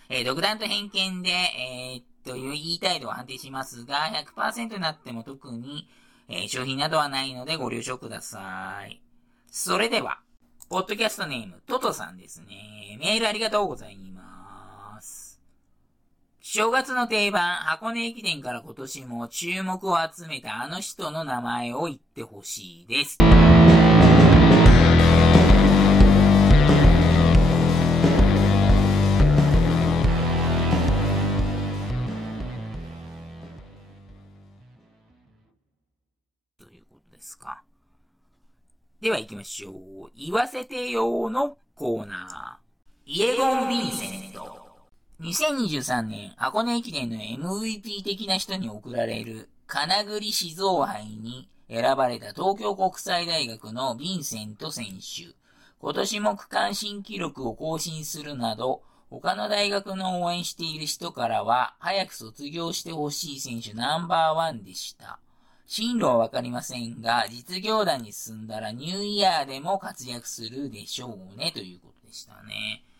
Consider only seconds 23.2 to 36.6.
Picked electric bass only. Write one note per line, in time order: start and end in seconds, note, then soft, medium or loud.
23.32 23.73 E2 loud
23.99 24.40 D#2 loud
24.66 25.46 E1 medium
25.50 26.47 G1 loud
26.51 26.82 D2 loud
26.85 27.32 E1 loud
27.35 28.15 E1 medium
28.20 29.16 G1 medium
29.21 29.52 D2 loud
29.54 30.01 E1 medium
30.05 30.85 E1 medium
30.88 31.86 G1 medium
31.90 32.06 B1 loud
32.08 32.39 A1 medium
32.41 32.56 B1 medium
32.59 32.74 A1 loud
32.74 33.54 E1 medium
33.59 34.56 G1 medium
34.60 34.75 B1 medium
34.78 35.08 A1 loud
35.11 35.26 B1 medium
35.28 35.43 A1 loud